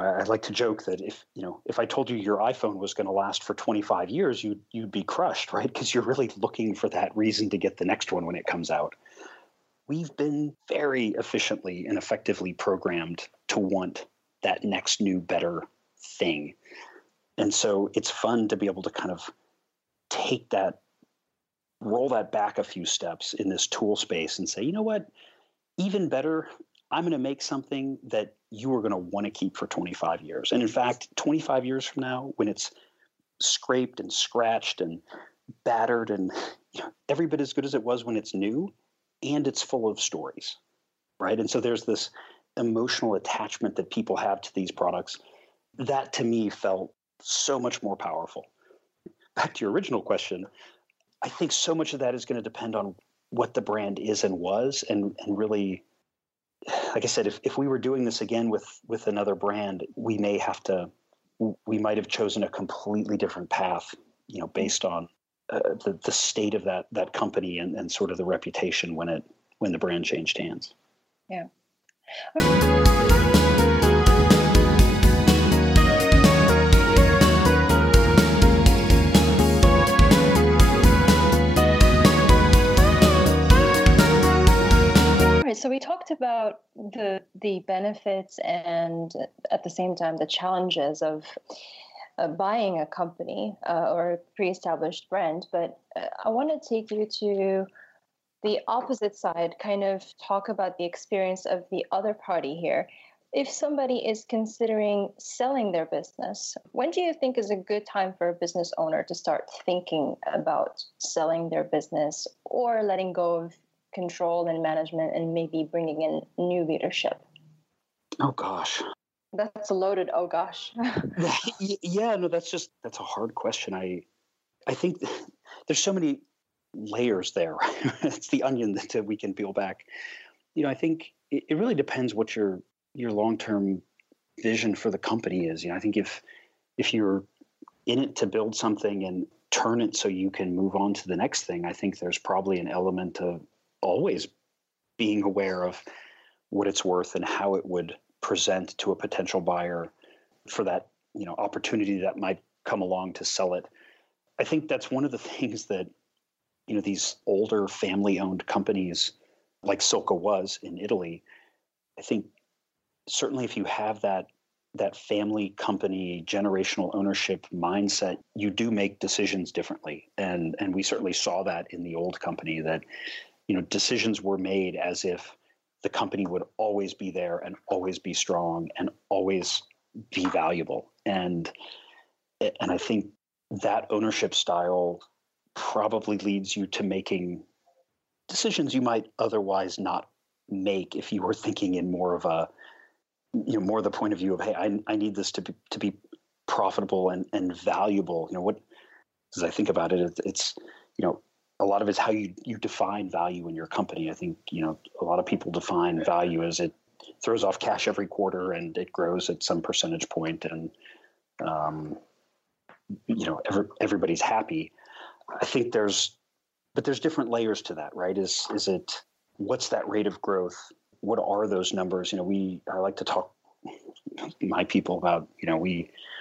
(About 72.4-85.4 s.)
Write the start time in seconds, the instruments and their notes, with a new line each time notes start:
Already playing: picked electric bass D#2, analog polysynth F3 C#4 G#4, clean electric guitar F3 B3 C#4 G#4, fm electric piano G#3 C#4 F4 B4, analog synth lead B4, string machine B4 F5 G#5 C#6
72.61 picked electric bass D#2, fm electric piano G#3 C#4 F4 B4, clean electric guitar B3, analog synth lead G#4, closed hi-hat
72.85 fm electric piano G#3 C#4 F4 B4, clean electric guitar C#4, analog synth lead G#4, kick, closed hi-hat
72.98 analog polysynth A#3 F#4 A#4
73.09 picked electric bass D#2, fm electric piano G#3 C#4 F4 B4, analog polysynth G#3 F4 B4, clean electric guitar B3, analog synth lead B4, kick, closed hi-hat
73.33 picked electric bass D#2, fm electric piano G#3 C#4 F4 B4, clean electric guitar G#4, snare, closed hi-hat
73.58 picked electric bass D#2, fm electric piano G#3 C#4 F4 B4, clean electric guitar B3, analog synth lead A#4, closed hi-hat
73.82 picked electric bass D#2, clean electric guitar F#3 F#4, fm electric piano G#3 D#4 F#4 B4, analog synth lead G#4, string machine F#5 D#6, closed hi-hat
74.06 fm electric piano G#3 D#4 F#4 B4, clean electric guitar B3, kick, closed hi-hat
74.19 picked electric bass D#2
74.30 picked electric bass D#2, fm electric piano G#3 D#4 F#4 B4, clean electric guitar D#4, snare, closed hi-hat
74.54 picked electric bass D#2, fm electric piano G#3 D#4 F#4 B4, clean electric guitar B3, kick, closed hi-hat
74.78 fm electric piano G#3 D#4 F#4 B4, clean electric guitar D#4, kick, closed hi-hat
75.03 picked electric bass D#2, fm electric piano G#3 D#4 F#4 B4, clean electric guitar B3, kick, closed hi-hat
75.27 picked electric bass D#2, fm electric piano G#3 D#4 F#4 B4, clean electric guitar F#4, snare, closed hi-hat
75.51 picked electric bass D#2, fm electric piano F#3 C#4 D#4 A#4, clean electric guitar A#3, string machine C#5 A#5, closed hi-hat
75.76 analog polysynth F#3 D#4 A#4, clean electric guitar A#3 F#4, analog synth lead D#5, kick, closed hi-hat
75.99 fm electric piano F#3 C#4 D#4 A#4, clean electric guitar A#3, closed hi-hat
76.12 picked electric bass D#2, analog polysynth D#3 C#4 F#4, kick
76.24 picked electric bass D#2, fm electric piano F#3 C#4 D#4 A#4, clean electric guitar C#4, analog synth lead C#5, snare, closed hi-hat
76.48 picked electric bass D#2, fm electric piano F#3 C#4 D#4 A#4, clean electric guitar A#3, analog synth lead A#4, closed hi-hat
76.72 fm electric piano F#3 C#4 D#4 A#4, clean electric guitar C#4, analog synth lead A#4, kick, closed hi-hat
76.85 analog polysynth G#3 F4 G#4
76.96 picked electric bass D#2, fm electric piano F#3 C#4 D#4 A#4, analog polysynth F#3 D#4 A#4, clean electric guitar A#3, analog synth lead C#5, kick, closed hi-hat
77.21 picked electric bass D#2, fm electric piano F#3 C#4 D#4 A#4, clean electric guitar F#4, snare, closed hi-hat
77.45 picked electric bass D#2, fm electric piano F#3 C#4 D#4 A#4, clean electric guitar A#3, analog synth lead B4, closed hi-hat
77.69 picked electric bass D#2, clean electric guitar F3 G#4, fm electric piano G#3 C#4 F4 A#4, string machine A#4 F5 G#5 C#6, analog synth lead A#4, closed hi-hat
77.93 fm electric piano G#3 C#4 F4 A#4, clean electric guitar A#3, kick, closed hi-hat
78.06 picked electric bass D#2
78.17 picked electric bass D#2, fm electric piano G#3 C#4 F4 A#4, clean electric guitar C#4, snare, closed hi-hat
78.41 picked electric bass D#2, fm electric piano G#3 C#4 F4 A#4, clean electric guitar A#3, kick, closed hi-hat
78.65 fm electric piano G#3 C#4 F4 A#4, clean electric guitar B3, kick, closed hi-hat
78.78 clean electric guitar C#4
78.90 picked electric bass D#2, fm electric piano G#3 C#4 F4 A#4, clean electric guitar A#3, kick, closed hi-hat
79.14 picked electric bass D#2, fm electric piano G#3 C#4 F4 A#4, clean electric guitar G#4, snare, closed hi-hat
79.38 picked electric bass D#2, fm electric piano G#3 C#4 F4 G#4, clean electric guitar A#3, open hi-hat
79.62 picked electric bass D#2, clean electric guitar F3 G#4, fm electric piano G#3 C#4 F4 B4, analog polysynth G#3 F4 B4, string machine B4 F5, analog synth lead C#5, kick, closed hi-hat
79.86 fm electric piano G#3 C#4 F4 B4, clean electric guitar B3, closed hi-hat
79.99 picked electric bass D#2, analog polysynth F3 C#4 G#4, kick
80.11 picked electric bass D#2, fm electric piano G#3 C#4 F4 B4, clean electric guitar C#4, analog synth lead B4, snare, closed hi-hat
80.35 picked electric bass D#2, fm electric piano G#3 C#4 F4 B4, clean electric guitar B3, analog synth lead G#4, closed hi-hat
80.59 fm electric piano G#3 C#4 F4 B4, clean electric guitar C#4, analog synth lead G#4, kick, closed hi-hat
80.72 analog polysynth A#3 F#4 A#4
80.83 picked electric bass D#2, fm electric piano G#3 C#4 F4 B4, analog polysynth G#3 F4 B4, clean electric guitar B3, analog synth lead B4, kick, closed hi-hat
81.07 picked electric bass D#2, fm electric piano G#3 C#4 F4 B4, clean electric guitar G#4, snare, closed hi-hat
81.31 picked electric bass D#2, fm electric piano G#3 C#4 F4 B4, clean electric guitar B3, closed hi-hat
81.56 picked electric bass D#2, fm electric piano G#3 D#4 F#4 B4, clean electric guitar B3 F#4, analog synth lead D#5, string machine F#5 G#5 D#6, closed hi-hat
81.80 fm electric piano G#3 D#4 F#4 B4, clean electric guitar B3, kick, closed hi-hat
81.93 picked electric bass D#2
82.04 picked electric bass D#2, fm electric piano G#3 D#4 F#4 B4, clean electric guitar D#4, analog synth lead C#5, snare, closed hi-hat
82.28 picked electric bass D#2, fm electric piano G#3 D#4 F#4 B4, clean electric guitar B3, analog synth lead B4, kick, closed hi-hat
82.52 fm electric piano G#3 D#4 F#4 B4, clean electric guitar D#4, analog synth lead B4, kick, closed hi-hat
82.77 picked electric bass D#2, fm electric piano G#3 D#4 F#4 B4, clean electric guitar B3, analog synth lead D#5, kick, closed hi-hat
83.01 picked electric bass D#2, fm electric piano G#3 D#4 F#4 C#5, clean electric guitar F#4, snare, closed hi-hat
83.25 picked electric bass D#2, fm electric piano F#3 C#4 D#4 A#4, clean electric guitar A#3, string machine C#5 F#5 A#5, closed hi-hat
83.50 analog polysynth F#3 D#4 A#4, clean electric guitar A#3 F#4, analog synth lead C#5, kick, closed hi-hat
83.74 fm electric piano F#3 C#4 D#4 A#4, clean electric guitar A#3, closed hi-hat
83.86 picked electric bass D#2, analog polysynth D#3 C#4 F#4, kick
83.98 picked electric bass D#2, fm electric piano F#3 C#4 D#4 A#4, clean electric guitar C#4, analog synth lead A#4, snare, closed hi-hat
84.22 picked electric bass D#2, fm electric piano F#3 C#4 D#4 A#4, clean electric guitar A#3, analog synth lead F#4, closed hi-hat
84.46 fm electric piano F#3 C#4 D#4 A#4, clean electric guitar C#4, analog synth lead A#4, kick, closed hi-hat
84.59 analog polysynth G#3 F4 G#4
84.71 picked electric bass D#2, fm electric piano F#3 C#4 D#4 A#4, analog polysynth F#3 D#4 A#4, clean electric guitar A#3, kick, closed hi-hat
84.95 picked electric bass D#2, fm electric piano F#3 C#4 D#4 A#4, clean electric guitar F#4, snare, closed hi-hat
85.19 picked electric bass D#2, fm electric piano F#3 C#4 D#4 A#4, clean electric guitar A#3, analog synth lead A#4, closed hi-hat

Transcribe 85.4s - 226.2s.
right, so we talked about the the benefits and at the same time the challenges of uh, buying a company uh, or a pre-established brand, but uh, I want to take you to the opposite side, kind of talk about the experience of the other party here. If somebody is considering selling their business, when do you think is a good time for a business owner to start thinking about selling their business or letting go of control and management and maybe bringing in new leadership? Oh gosh. That's a loaded oh gosh. yeah, no, that's just that's a hard question. I I think there's so many layers there. it's the onion that we can peel back. You know, I think it, it really depends what your your long term vision for the company is. You know, I think if if you're in it to build something and turn it so you can move on to the next thing, I think there's probably an element of always being aware of what it's worth and how it would present to a potential buyer for that you know opportunity that might come along to sell it. I think that's one of the things that you know these older family owned companies like Silca was in Italy. I think certainly if you have that that family company generational ownership mindset you do make decisions differently and and we certainly saw that in the old company that you know decisions were made as if the company would always be there and always be strong and always be valuable and and I think that ownership style probably leads you to making decisions you might otherwise not make if you were thinking in more of a you know more the point of view of hey I, I need this to be to be profitable and, and valuable. You know what as I think about it it's you know a lot of it's how you you define value in your company. I think you know a lot of people define value as it throws off cash every quarter and it grows at some percentage point and um, you know every, everybody's happy I think there's but there's different layers to that right is is it what's that rate of growth what are those numbers? You know, we I like to talk my people about you know we